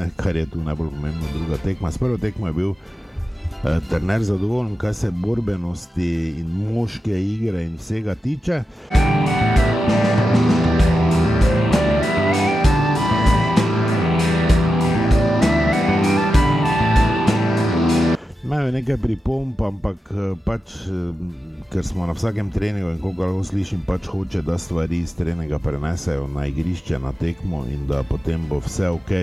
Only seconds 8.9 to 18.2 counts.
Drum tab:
HH |x-x-x-------|x-x-x-x-x-x-|x-x-x-x-x-x-|x-x-x-x-x-x-|
SD |------oo-oo-|------o-----|------o-----|------o-----|
T2 |--------o---|------------|------------|------------|
FT |-----------o|------------|------------|------------|
BD |o---o-------|o---o-------|o---o-------|o---o-------|

HH |x-x-x-x-x-x-|
SD |------o-----|
T2 |------------|
FT |------------|
BD |o---o-------|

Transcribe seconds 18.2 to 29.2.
Imajo nekaj pripomb, ampak eh, pač, eh, ker smo na vsakem treningu in koliko lahko slišim, pač hoče, da stvari iz treninga prenesejo na igrišče, na tekmo in da potem bo vse ok.